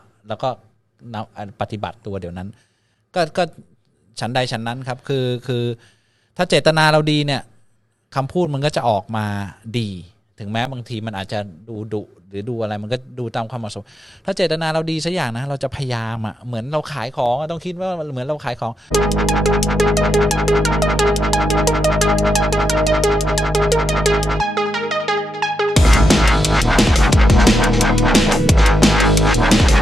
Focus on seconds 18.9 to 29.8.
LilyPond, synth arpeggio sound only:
\new Staff \with { instrumentName = "Synth arpeggio sound" } { \time 4/4 \key gis \minor \tempo 4 = 176 gis'8 r8 gis''8 gis'8 r8 gis'8 dis''8 gis'8 | gis''8 gis'8 ais'8 dis''8 gis'8 r8 gis''8 gis'8 | ais'8 dis''8 gis'8 r8 gis''8 gis'8 ais'8 dis''8 | gis'8 r8 gis''8 gis'8 ais'8 dis''8 gis'8 r8 |
gis''8 gis'8 ais'8 dis''8 gis'8 r8 gis''8 gis'8 | r1 | r1 | r1 | }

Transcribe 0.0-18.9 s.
แล้วก็นำปฏิบัติตัวเดี๋ยวนั้นก็ก็ฉันใดฉันนั้นครับ คือคือถ้าเจตนาเราดีเนี่ยคำพูดมันก็จะออกมาดีถึงแม้บางทีมันอาจจะดูดุหรือดูอะไรมันก็ดูตามความเหมาะสมถ้าเจตนาเราดีสักอย่างนะ เราจะพยายามอะเหมือนเราขายของอะต้องคิดว่าเหมือนเราขายของ